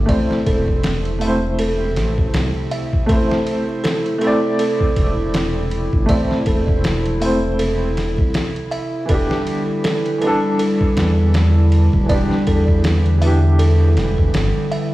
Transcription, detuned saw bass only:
0.09 A1
0.47 E1
1.96 A1
2.34 C2
3.09 A1
4.97 E1
5.93 G1
6.09 A1
6.47 E1
8.18 C2
9.09 E1
10.97 E2
11.93 D1
12.10 E1
12.47 E2
13.97 E1
14.34 G1

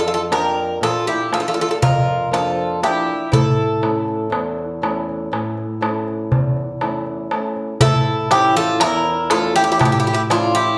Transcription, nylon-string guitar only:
Already playing: F2 A#3 D4 F4
0.30 A#3 D4 F4
0.81 A#2
1.31 A#3 D4 F4
1.82 F2
2.31 F3 A#3 D4
2.82 A#3 D4
3.32 A2
3.82 A3 C#4 E4
4.30 E2
4.82 A3 C#4 E4
5.32 A2
5.81 A3 C#4 E4
6.32 E2
6.81 A3 C#4 E4
7.33 A3 C#4 E4
7.81 A2
8.32 E3 C#4 E4
8.82 E2
9.32 A3 C#4 E4
9.81 A2
10.30 A3 C#4 E4

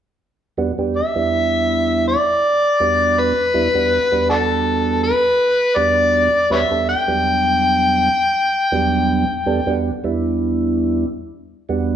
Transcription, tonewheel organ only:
0.57 E2 G3 B3 D4 F#4
0.78 E2 G3 B3 D4 G4
1.15 E2 G3 B3 D4 E4
2.80 E2 G3 B3 D4 F#4
3.54 E2 G3 B3 D4 E4
3.74 E2 G3 B3 D4 F#4
4.12 E2 G3 B3 D4 F#4
5.76 E2 G3 B3 D4 F#4
6.50 E2 G3 B3 D4 F#4
6.71 E2 G3 B3 D4 A4
7.07 E2 F#3 G3 B3 D4
8.72 E2 F#3 G3 B3 D4
9.46 E2 G3 B3 D4 A4
9.66 E2 G3 B3 D4 F#4
10.04 E2 G3 B3 D4 E4
11.69 E2 G3 B3 D4 F#4

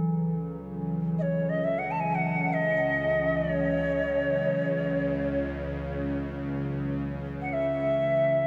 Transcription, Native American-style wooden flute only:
1.18 C#5 D#5
1.49 D#5
1.64 E5
1.78 F#5
1.91 A5
2.00 G#5
2.14 F#5
2.53 D#5
3.36 C#5
7.41 F#5
7.49 E5 F#5

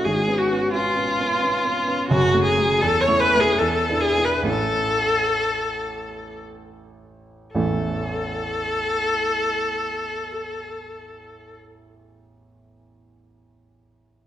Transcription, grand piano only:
0.05 G#1
0.28 B3 C#4
0.51 B3 C#4
0.74 B3 C#4
0.97 B3 C#4
1.19 B3 C#4
1.42 B3 C#4
1.65 B3 C#4
1.88 B3 C#4
2.10 F#1 F#2
2.34 A3 C#4
2.58 A3 C#4
2.82 E2
3.08 A3 C#4 E4
3.35 A3 C#4 E4
3.60 E2
3.88 B3 D4 E4
4.18 B3 D4 E4
4.43 A1 A3 C#4 E4
7.55 A1 E2 E3 A3 C#4 E4

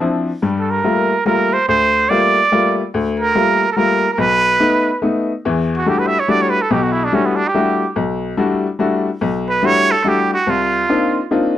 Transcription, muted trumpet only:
0.59 A4
0.70 A#4
1.26 A#4
1.53 C5
1.69 C5
2.09 D5
3.20 A#4
3.72 A4
3.76 A#4
4.13 A#4
4.20 B4
5.77 F#4
5.89 G4
5.99 B4
6.07 E5
6.19 C#5
6.30 D5
6.42 C#5
6.50 B4
6.62 A4
6.72 G4
6.83 F#4
6.92 E4
7.04 D4
7.15 C#4
7.26 B3
7.36 D4
7.48 G4
9.49 B4
9.66 C#5
9.91 A4
10.08 G4
10.34 F#4
10.50 F4

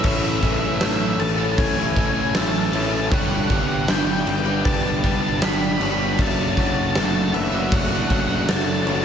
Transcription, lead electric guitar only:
0.05 E5
0.13 E5
0.21 E5
0.28 E5
0.37 E5
0.43 E5
0.53 E5
0.61 E5
0.68 E5
0.76 E5
0.85 E5
0.93 E5
1.00 E5
1.08 E5
1.20 A5
1.29 A5
1.36 A5
1.43 A5
1.52 A5
1.59 G#5
1.67 G#5
1.74 G#5
1.82 G#5
1.90 G#5
1.98 G#5
2.06 G#5
2.13 G#5
2.21 G#5
2.29 G#5
2.35 A5
2.43 A5
2.51 A5
2.60 A5
2.65 A5
2.75 A5
2.83 A5
2.91 A5
2.98 A5
3.06 A5
3.11 F#5
3.20 F#5
3.27 F#5
3.35 F#5
3.44 F#5
3.52 F#5
3.59 F#5
3.68 F#5
3.75 F#5
3.83 F#5
3.89 G5
3.97 G5
4.05 G5
4.13 G5
4.21 G5
4.29 G5
4.36 G5
4.43 G5
4.53 G5
4.61 G5 A5
4.73 A5
4.81 A5
4.88 A5
4.96 A5
5.04 A5
5.11 A5
5.20 A5
5.28 A5
5.37 A5
5.42 B5
5.50 B5
5.58 B5
5.66 B5
5.74 B5
5.83 B5
5.90 B5
5.98 B5
6.06 B5
6.13 B5
6.20 A5
6.27 A5
6.35 A5
6.43 A5
6.51 A5
6.59 A5
6.67 A5
6.74 A5
6.82 A5
6.91 A5
6.99 A5
7.06 A5
7.15 A5
7.22 A5
7.34 E5
7.41 E5
7.48 E5
7.55 E5
7.62 E5
7.72 F#5
7.80 F#5
7.88 F#5
7.95 F#5
8.04 F#5
8.12 F#5
8.20 F#5
8.26 F#5
8.36 F#5
8.43 F#5
8.49 A5
8.57 A5
8.64 A5
8.72 A5
8.81 A5
8.88 A5
8.96 A5

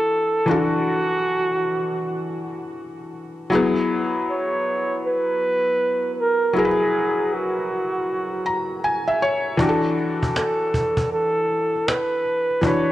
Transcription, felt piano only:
Already playing: E3 D4 F#4 A4
0.46 E3 D4 F#4
0.51 A4
3.50 F#3 E4 G#4
3.55 B3
6.53 F#3 E4 G#4
6.58 A#4
6.65 B4
8.46 A#5
8.84 G#5
9.08 E5
9.22 C#5
9.57 E3 D4 F#4
9.62 G4
9.69 A4
12.61 E3 D4 F#4
12.67 B4

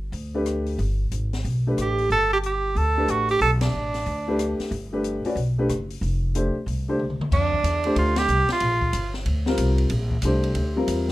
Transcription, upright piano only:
0.34 A3 D4 G4 B4
1.67 A3 D4 G4 B4
2.97 A3 D4 G4 B4
4.28 A3 D4 G4 B4
4.93 A3 D4 G4 B4
5.25 C#4 F#4 B4 D5
5.58 A3 D4 G4 B4
6.35 A3 D4 G4 C5
6.88 A3 D4 G4 C5
7.85 A3 D4 G4 C5
9.47 G3 C4 F4 A#4
10.24 A3 D4 G4 C5
10.76 G3 C4 F4 A#4

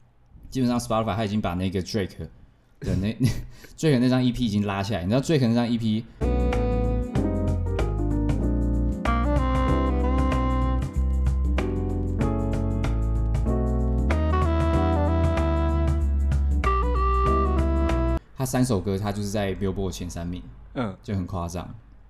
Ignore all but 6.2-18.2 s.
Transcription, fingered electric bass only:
Already playing: B1
6.53 A1
7.03 muted fingered electric bass stroke
7.16 F1
7.79 G#1
8.42 A#1
8.93 muted fingered electric bass stroke
9.05 B1
9.69 C2
10.32 B1
10.96 C2
11.58 F1
12.22 F#1
12.85 A1
13.46 B1
14.10 D#2
14.74 E2
15.37 D2
16.01 C#2
16.63 B1
17.26 C#2
17.89 B1

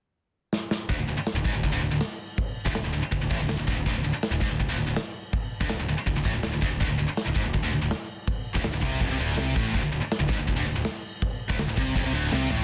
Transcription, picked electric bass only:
0.89 D1
0.98 D1
1.07 D1
1.16 muted picked electric bass stroke
1.34 D1
1.45 G#1
1.53 D1
1.63 D1
1.72 D1
1.81 D1
1.91 D1
2.66 D1
2.75 D1
2.84 D1
2.94 D1
3.04 muted picked electric bass stroke
3.12 D1
3.23 D1
3.31 A1
3.39 D1
3.49 D1
3.59 D1
3.68 D1
3.76 D1
3.86 D1
3.95 D1
4.04 D1
4.14 muted picked electric bass stroke
4.31 D1
4.41 G#1
4.50 D1
4.59 D1
4.68 D1
4.78 D1
4.87 D1
5.61 D1
5.70 D1
5.78 D1
5.88 D1
5.97 muted picked electric bass stroke
6.07 D1
6.15 D1
6.25 A1
6.35 D1
6.44 D1
6.54 D1
6.62 D1
6.72 D1
6.80 D1
6.90 D1
6.99 D1
7.09 muted picked electric bass stroke
7.27 D1
7.35 G#1
7.46 D1
7.54 D1
7.63 D1
7.73 D1
7.81 D1
8.55 D1
8.64 D1
8.72 D1
8.83 C2
9.01 F1
9.09 C2
9.18 D1
9.36 C2
9.56 A1
9.74 D1
9.83 D1
9.92 D1
10.02 muted picked electric bass stroke
10.20 D1
10.30 G#1
10.39 D1
10.48 D1
10.58 D1
10.67 D1
10.76 D1
11.50 D1
11.58 D1
11.68 D1
11.77 C2
11.95 F1
12.04 C2
12.14 D1
12.32 C2
12.50 A1

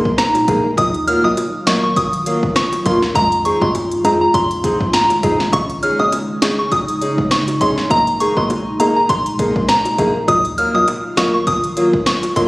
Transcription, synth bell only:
0.18 A#5
0.78 D#6
1.07 F6
1.24 D#6
1.67 C#6
1.84 C#6
1.97 D#6
2.56 C#6
2.86 C6
3.15 A#5
3.45 C#6
3.62 C6
4.05 A#5
4.21 A#5
4.34 C6
4.94 A#5
5.53 C#6
5.83 F6
5.99 D#6
6.42 C#6
6.59 C#6
6.72 D#6
7.31 C#6
7.61 C6
7.91 A#5
8.20 C#6
8.37 C6
8.80 A#5
8.96 A#5
9.09 C6
9.69 A#5
10.28 D#6
10.58 F6
10.75 D#6
11.17 C#6
11.34 C#6
11.47 D#6
12.07 C#6
12.36 C6

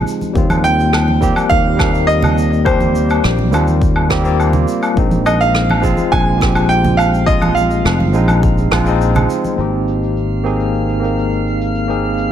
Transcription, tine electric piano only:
Already playing: F3 G#3 C4 D#4 F4
0.33 G3 A#3 C4
0.38 F4
1.21 G3 A#3 C4 G4
1.77 G3 A#3 C4
1.82 A#4
2.64 G3 A#3 C4 G4
3.51 G3 A#3 C4 F4
4.09 G3 A#3 C4 G4
4.22 G3 A#3 C4
4.27 F4
4.94 F3 G#3 C4
4.99 D#4
5.82 F3 G#3 C4 F4
6.38 F3 G#3 C4
6.43 G4
7.26 F3 G#3 C4 F4
8.13 F3 G#3 C4 D#4
8.71 F3 G#3 C4 F4
8.84 F3 G#3 C4
8.89 D#4
9.55 A#3 C4 D#4
9.60 G4
10.43 A#3 C4 D#4 G#4
11.00 A#3 C4 D#4
11.05 A#4
11.88 A#3 C4 D#4 G#4

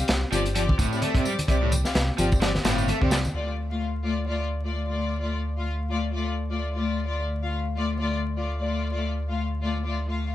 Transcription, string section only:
0.00 C4 G4 F5
0.32 C4 G4 D5
0.56 C4 G4 D5
0.92 C4 G4 D5
1.16 C4 G4 D5
1.48 C4 G4 D5
1.85 C4 G4 F5
2.19 C4 G4 D5
2.42 C4 G4 D5
2.65 C4 G4 F5
3.02 C4 G4 D5
3.35 A3 F4 D5
3.71 A3 F4 F5
4.05 A3 F4 D5
4.28 A3 F4 D5
4.64 A3 F4 D5
4.88 A3 F4 D5
5.21 A3 F4 D5
5.58 A3 F4 F5
5.91 A3 F4 D5
6.14 A3 F4 D5
6.51 A3 F4 D5
6.74 A3 F4 D5
7.07 A3 F4 D5
7.44 A3 F4 F5
7.77 A3 F4 D5
8.00 A3 F4 D5
8.37 A3 F4 D5
8.60 A3 F4 D5
8.93 A3 F4 D5
9.29 A3 F4 F5
9.63 A3 F4 D5
9.86 A3 F4 D5
10.09 A3 F4 F5

